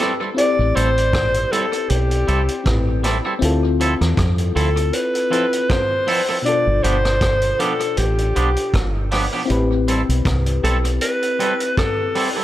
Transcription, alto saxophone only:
Already playing: A4
0.38 D5
0.76 C5
1.52 A4
1.90 G4
4.56 A4
4.93 B4
5.69 C5
6.46 D5
6.83 C5
7.60 A4
7.98 G4
10.64 A4
11.02 B4
11.78 A4

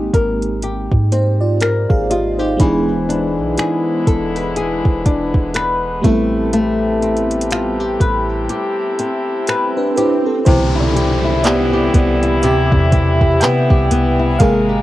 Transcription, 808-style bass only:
0.14 G#1
0.92 G#2
1.90 G#1
2.60 E1
3.38 B1
4.07 E1
4.85 E1
5.06 E1
5.34 E1
6.04 A1
8.00 A1
10.47 C2
11.94 C2
12.43 D2
12.72 E2
13.42 C3
13.70 C2
13.91 C2
14.40 G#1

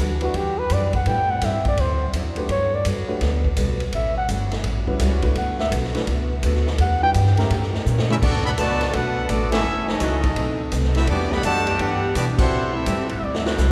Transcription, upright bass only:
0.00 D2
0.34 E2
0.70 F#2
1.06 A2
1.42 G2
1.78 D2
2.13 E2
2.49 G2
2.85 F#2
3.09 muted upright bass stroke
3.21 D2
3.57 B1
3.93 A1
4.29 G1
4.64 A1
5.00 C#2
5.36 D2
5.72 B1
6.08 C#2
6.43 D2
6.79 E2
7.15 G2
7.51 A2
7.86 A#2
8.22 D2
8.58 C#2
8.94 B1
9.29 A1
9.64 F#1
10.01 C#2
10.36 B1
10.72 C2
11.08 E2
11.44 F#2
11.79 G2
12.15 B2
12.51 A2
12.87 E2
12.98 C2
13.10 A1
13.22 D2
13.58 C2

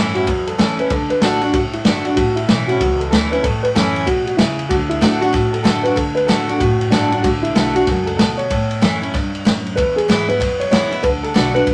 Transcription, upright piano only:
Already playing: E4
0.14 F#4
0.47 A4
0.58 A4
0.79 B4
0.91 A4
1.10 B4
1.21 A4
1.53 F#4
1.73 E4
1.85 D4
2.16 F#4
2.36 E4
2.67 F#4
2.80 F#4
2.99 A4
3.10 A4
3.31 B4
3.43 A4
3.63 B4
3.75 A4
4.06 F#4
4.26 F#4
4.37 E4
4.69 F#4
4.89 E4
5.21 F#4
5.53 A4
5.63 A4
5.83 B4
5.95 A4
6.15 B4
6.27 A4
6.53 A4
6.58 F#4
6.90 D4
7.22 F#4
7.42 E4
7.75 F#4
8.06 A4
8.17 A4
8.37 C#5
9.76 B4
9.96 G#4
10.28 B4
10.60 C#5
10.71 C#5
11.03 B4
11.23 A4
11.54 B4

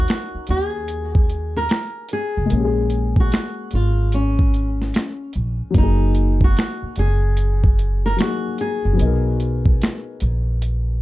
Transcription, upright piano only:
Already playing: F#3 C#4 D#4 A#4
2.46 G#3 A#3
2.53 C#4
2.57 G4
2.64 G#4
5.70 F#3
5.74 A#3 D#4
5.82 G#4
8.16 F#3 A#3
8.21 D#4 G#4
8.93 F#3 B3
9.01 D#4
9.05 A#4

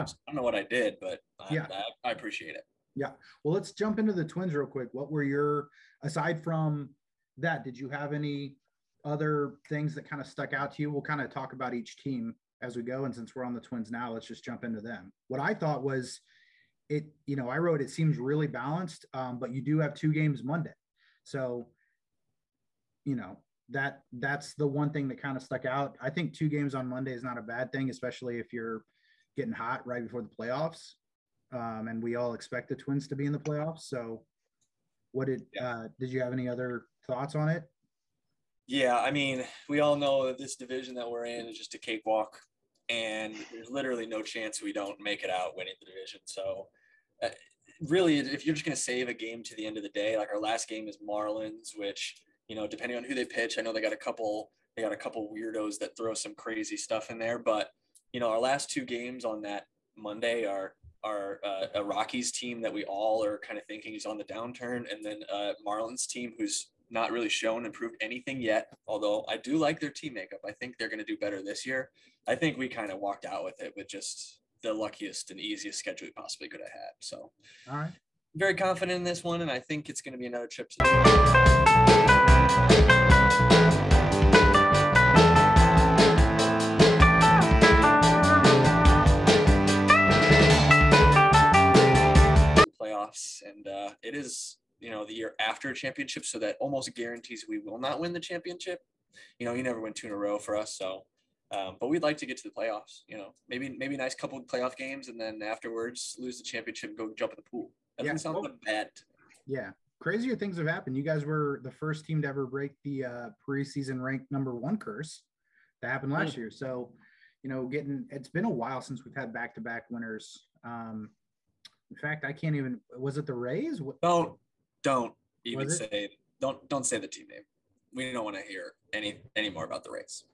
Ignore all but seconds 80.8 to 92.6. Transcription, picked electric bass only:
80.93 B1
81.24 B1
81.46 C2
81.75 B1
82.06 C2
82.27 C2
82.57 B1
82.89 B1
83.10 C2
83.39 B1
83.50 A1
83.71 G1
83.91 G1
84.01 G1
84.12 G2
84.72 G1
84.92 B1
85.14 E2
85.34 G1
85.56 A1
86.17 A2
86.78 A1
87.00 A1
87.30 A1
87.40 A2
88.01 A1
88.22 F#2
88.43 C3
88.64 A1
88.85 G1
89.47 G2
90.08 G1
90.29 D2
90.50 D2
90.59 D2
90.69 D3
91.31 D2
91.52 F#2
91.73 C3
91.93 D2
92.15 D2

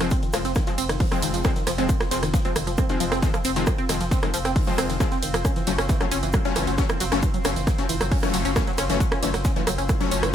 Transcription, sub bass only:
0.00 F1
0.34 F1
0.45 F1
0.78 F1
0.89 F1
1.23 F1
1.34 F1
1.67 F1
1.78 F1
2.12 F1
2.23 F1
2.56 F1
2.67 F1
3.00 F1
3.12 F1
3.45 F1
3.56 F1
3.89 F1
4.00 F1
4.34 F1
4.45 F1
4.78 F1
4.89 F1
5.23 F1
5.34 F1
5.67 F#1
5.78 F#1
6.11 F#1
6.23 F#1
6.56 F#1
6.67 F#1
7.00 F#1
7.12 F#1
7.45 F#1
7.56 F#1
7.89 F#1
8.01 F#1
8.34 F#1
8.45 F#1
8.78 F#1
8.89 F#1
9.23 F#1
9.34 F#1
9.67 F#1
9.78 F#1
10.11 F#1
10.23 F#1

